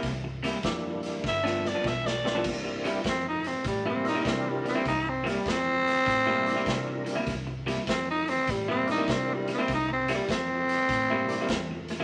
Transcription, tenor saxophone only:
1.28 1.69 E5 medium
1.67 1.89 D5 medium
1.87 2.07 E5 medium
2.06 2.44 D5 medium
3.08 3.26 C4 medium
3.28 3.49 D#4 medium
3.48 3.66 C4 medium
3.67 3.86 G3 medium
3.89 4.07 C4 medium
4.09 4.30 D#4 medium
4.29 4.51 C4 medium
4.50 4.67 G3 medium
4.69 4.87 C4 medium
4.88 5.11 D#4 medium
5.09 5.31 C4 medium
5.30 5.51 G3 medium
5.50 7.25 C4 loud
7.90 8.08 C4 medium
8.11 8.31 D#4 medium
8.30 8.52 C4 medium
8.51 8.69 G3 medium
8.70 8.89 C4 medium
8.91 9.13 D#4 medium
9.12 9.35 C4 medium
9.34 9.51 G3 medium
9.54 9.71 C4 medium
9.74 9.91 D#4 medium
9.93 10.10 C4 medium
10.14 10.31 G3 medium
10.32 12.03 C4 loud

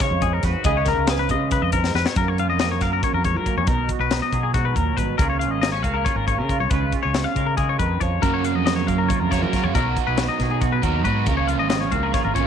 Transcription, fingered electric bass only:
0.11 0.41 F2 medium
0.43 0.53 F2 medium
0.64 0.95 C#2 loud
0.97 1.31 C#2 medium
1.30 1.60 C#3 medium
1.62 1.92 F2 medium
1.95 2.05 F2 medium
2.16 2.48 F#2 loud
2.48 2.81 F2 medium
2.81 3.01 F#2 medium
3.13 3.36 F2 medium
3.34 3.59 F#3 medium
3.57 3.67 F#2 medium
3.67 3.87 B1 loud
3.99 4.20 B1 medium
4.32 4.73 B2 medium
4.76 4.97 D#2 medium
4.97 5.17 G#1 medium
5.19 5.50 C#2 loud
5.50 5.84 G#1 medium
5.84 6.04 C#2 medium
6.16 6.39 G#1 medium
6.38 6.62 C#3 medium
6.60 6.70 C#2 medium
6.71 6.91 C#2 loud
7.05 7.25 C#2 medium
7.35 7.76 C#3 medium
7.79 8.00 F2 medium
8.01 8.21 F2 medium
8.23 8.55 F#2 loud
8.55 8.88 F2 medium
8.88 9.08 F#2 medium
9.21 9.44 F2 medium
9.43 9.65 F#3 medium
9.64 9.74 F#2 medium
9.74 9.95 B1 loud
10.08 10.28 B1 medium
10.39 10.80 B2 medium
10.83 11.05 D#2 medium
11.05 11.25 G#2 medium
11.27 11.60 C#2 loud
11.60 11.92 G#1 medium
11.92 12.12 C#2 medium
12.25 12.47 G#1 medium

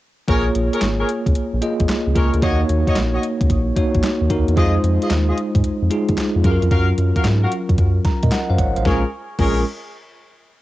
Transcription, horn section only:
0.28 0.46 G#4 medium
0.28 0.46 A#4 medium
0.28 0.46 C#5 loud
0.73 0.82 G#4 medium
0.73 0.82 A#4 medium
0.73 0.82 C#5 medium
0.99 1.08 G#4 medium
0.99 1.09 A#4 medium
0.99 1.09 C#5 medium
2.15 2.33 G#4 medium
2.15 2.34 A#4 medium
2.15 2.34 C#5 medium
2.42 2.60 F#4 loud
2.42 2.60 C#5 medium
2.42 2.61 D#5 loud
2.87 2.96 F#4 medium
2.87 2.96 C#5 medium
2.87 2.96 D#5 medium
3.14 3.23 F#4 medium
3.14 3.23 C#5 medium
3.14 3.23 D#5 medium
4.57 4.75 F4 loud
4.57 4.75 G#4 medium
4.57 4.75 D#5 loud
5.01 5.10 F4 medium
5.01 5.10 G#4 medium
5.01 5.10 D#5 medium
5.28 5.37 F4 medium
5.28 5.37 G#4 medium
5.28 5.37 D#5 medium
6.44 6.62 F#4 medium
6.44 6.62 A#4 medium
6.44 6.62 F5 medium
6.71 6.89 F#4 medium
6.71 6.89 A#4 medium
6.71 6.89 F5 loud
7.16 7.25 F#4 medium
7.16 7.25 A#4 medium
7.16 7.25 F5 medium
7.42 7.51 F#4 medium
7.42 7.51 A#4 medium
7.42 7.52 F5 medium
8.85 9.04 G#4 medium
8.85 9.04 A#4 medium
8.85 9.04 C#5 loud
9.39 9.60 G#4 medium
9.39 9.61 A#4 medium
9.39 9.61 C#5 loud

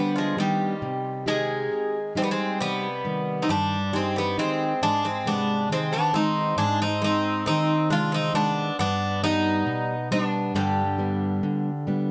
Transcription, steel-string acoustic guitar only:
0.00 0.35 D3 medium
0.00 0.36 G3 soft
0.00 0.36 B3 soft
0.00 0.37 D4 medium
0.37 0.73 G3 soft
0.37 0.73 B3 soft
0.37 0.74 D4 soft
0.82 1.68 C3 medium
1.26 1.98 C4 soft
1.26 1.98 D#4 medium
1.26 1.97 G4 soft
2.15 2.86 G3 soft
2.15 2.87 D#4 medium
2.61 3.46 C3 medium
3.04 3.76 D#3 soft
3.04 3.75 G3 soft
3.49 4.35 G2 medium
3.93 4.35 C4 soft
3.93 4.36 D#4 medium
3.93 4.64 G4 soft
4.37 4.73 D#3 soft
4.37 4.72 C4 soft
4.37 4.73 D#4 soft
4.81 5.67 G#2 medium
5.26 5.97 C3 soft
5.26 5.97 G#3 soft
5.69 6.56 D#3 medium
6.13 6.84 G#3 soft
6.13 6.84 C4 soft
6.13 6.85 D#4 medium
6.57 7.43 G#2 medium
7.02 7.73 G#3 soft
7.02 7.73 C4 soft
7.02 7.74 D#4 medium
7.47 8.32 D#3 medium
7.90 8.61 C3 soft
7.90 8.33 G#3 soft
8.34 8.70 D#3 soft
8.34 8.70 G#3 soft
8.79 9.65 G2 medium
9.23 9.94 G3 soft
9.23 9.94 B3 soft
9.23 9.94 D5 medium
9.66 10.52 B2 medium
10.11 10.82 G3 soft
10.11 10.82 B3 soft
10.11 10.82 D4 medium
10.55 11.40 G2 medium
10.98 11.69 G3 soft
10.98 11.69 B3 soft
10.98 11.70 D4 medium
11.43 12.11 D3 medium
11.87 12.11 G3 soft
11.87 12.11 B3 soft
11.87 12.11 D4 soft

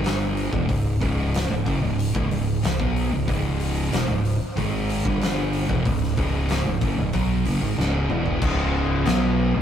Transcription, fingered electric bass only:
0.00 0.49 G1 loud
0.53 0.68 E1 loud
0.69 0.99 C#1 medium
1.02 1.47 C#1 loud
1.50 1.65 C#1 medium
1.66 1.81 F#1 medium
1.82 2.12 C#1 medium
2.15 2.30 C#1 medium
2.30 2.61 C#1 medium
2.63 2.78 C#1 medium
2.79 3.10 B1 medium
3.11 3.27 C#1 medium
3.28 3.89 C#1 loud
3.92 4.07 E1 medium
4.08 4.39 C#1 medium
4.57 5.02 G#1 medium
5.05 5.66 G1 medium
5.70 5.85 E1 loud
5.85 6.16 C#1 medium
6.17 6.62 C#1 medium
6.65 6.81 C#1 medium
6.82 6.97 F#1 medium
6.98 7.13 C#1 medium
7.14 7.44 B1 medium
7.46 7.61 F#1 medium
7.61 7.77 G#1 loud
7.77 8.08 C#1 medium
8.10 8.40 E1 loud
8.42 9.02 C#1 medium
9.06 9.51 B1 loud
9.54 9.61 C#1 medium

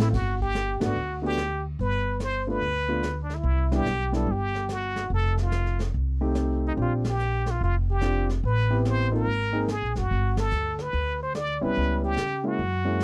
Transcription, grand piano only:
0.00 0.10 A3 medium
0.00 0.10 C4 medium
0.00 0.11 E4 medium
0.00 0.11 A4 medium
0.80 0.94 A3 medium
0.80 0.94 B3 medium
0.80 0.94 D4 medium
0.80 0.94 F#4 medium
1.22 1.35 A3 medium
1.22 1.36 B3 medium
1.22 1.36 D4 medium
1.22 1.36 F#4 medium
2.47 2.60 A3 medium
2.47 2.60 B3 soft
2.47 2.61 D4 medium
2.47 2.61 F4 medium
2.88 3.02 A3 medium
2.88 3.02 B3 medium
2.88 3.02 D4 medium
2.88 3.02 F4 medium
3.71 3.85 G3 medium
3.71 3.85 B3 medium
3.71 3.85 D4 medium
3.71 3.85 E4 medium
4.12 4.26 G3 medium
4.12 4.26 B3 medium
4.12 4.26 D4 medium
4.12 4.26 E4 medium
6.21 6.74 A3 medium
6.21 6.74 C4 medium
6.21 6.74 D#4 medium
6.21 6.74 G4 medium
6.77 7.01 C4 medium
6.77 7.01 D4 medium
6.77 7.01 F4 medium
6.77 7.02 G4 medium
8.01 8.26 C4 medium
8.01 8.26 D4 medium
8.01 8.26 F4 medium
8.01 8.26 G4 medium
8.70 9.09 B3 medium
8.70 9.09 C4 medium
8.70 9.09 E4 medium
8.70 9.09 G4 medium
9.12 9.25 A#3 medium
9.12 9.25 C4 medium
9.12 9.25 D#4 medium
9.12 9.25 F4 medium
9.52 9.66 A#3 medium
9.52 9.66 C4 medium
9.52 9.66 D#4 medium
9.52 9.66 G#4 medium
11.61 12.14 G3 medium
11.61 12.15 B3 medium
11.61 12.14 C#4 medium
11.61 12.15 E4 medium
12.44 12.57 G#3 medium
12.44 12.57 A#3 medium
12.44 12.57 C#4 medium
12.44 12.58 E4 medium
12.85 12.98 G#3 medium
12.85 12.98 A#3 medium
12.85 12.99 C#4 medium
12.85 12.99 E4 medium

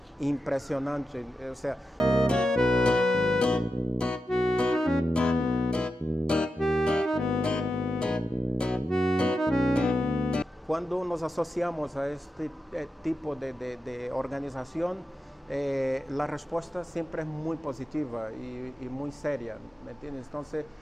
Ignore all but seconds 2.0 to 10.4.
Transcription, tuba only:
2.00 2.36 C2 medium
2.56 2.93 B1 medium
3.13 3.42 G#1 medium
3.44 3.68 A#1 medium
3.71 4.09 B1 medium
4.30 4.67 B1 medium
4.87 5.46 E2 medium
5.45 5.82 B1 medium
6.00 6.38 D#2 medium
6.57 6.95 D#2 medium
7.14 7.71 G#1 medium
7.72 8.01 G#1 medium
8.04 8.28 A#1 medium
8.30 8.90 B1 medium
8.88 9.26 F#2 medium
9.46 10.06 B1 medium
10.04 10.42 D2 medium

